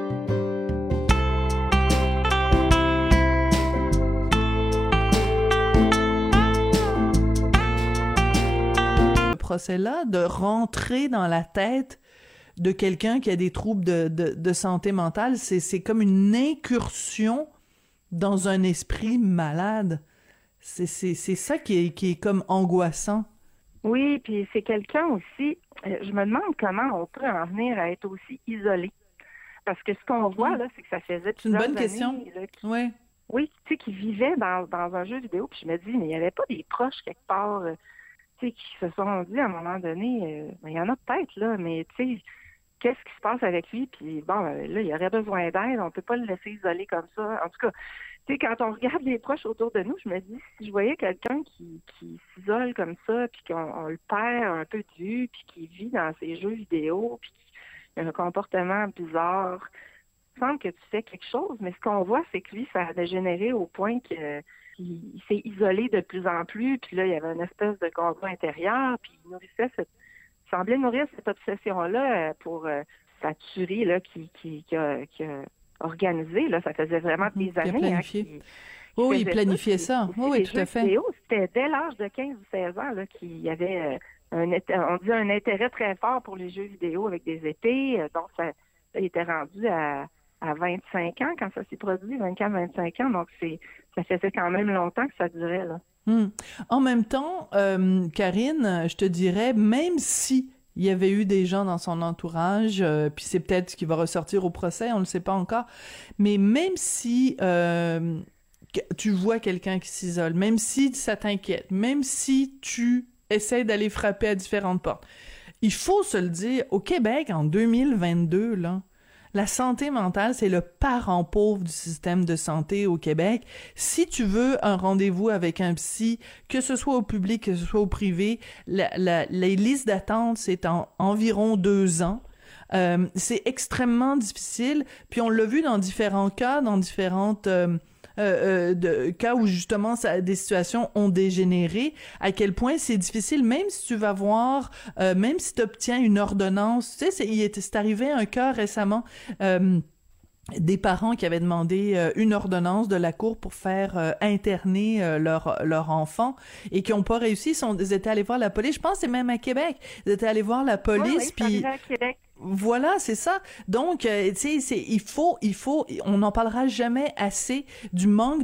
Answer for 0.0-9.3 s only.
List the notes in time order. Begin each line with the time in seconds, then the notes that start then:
Already playing: G3 D4 G4 C5
0.10 high tom
0.27 G3 D4 G4 C5, mid tom
0.69 floor tom
0.90 D4 G4 C5, floor tom
1.08 C2 G3 C4 E4 G4 A4 C5 E5 C6, kick, shaker
1.50 shaker
1.72 C2 G4, shaker
1.89 G3 C4 E4 C5, snare, shaker
2.25 A4
2.30 G4, shaker
2.51 C3 E3 G3 C4 E4 C5, kick
2.71 E4, kick, shaker
3.10 C2 G3 C4 E4 C5, kick, shaker
3.52 snare, shaker
3.74 G3 C4 E4 C5
3.92 G1, shaker
4.31 A1 A3 C4 E4 A4, shaker
4.72 shaker
4.92 A1 G4
5.11 A3 C4 E4 A4, snare, shaker
5.51 G4, shaker
5.74 A2 E3 A3 C4 E4 A4, kick
5.92 A4, shaker
6.32 A1 A3 C4 E4 A4, kick, shaker
6.54 shaker
6.73 snare, shaker
6.89 G4
6.95 A3 C4 E4 A4
7.14 A1, shaker
7.36 shaker
7.53 A#1 A#3 C4 F4 A4 D5 F5, kick, shaker
7.76 snare
7.95 shaker
8.17 A#1 G4, shaker
8.34 A#3 C4 F4 A#4, snare, shaker
8.74 G4, shaker
8.97 A#2 D3 A#3 C4 F4 A#4, kick
9.15 F4, kick, shaker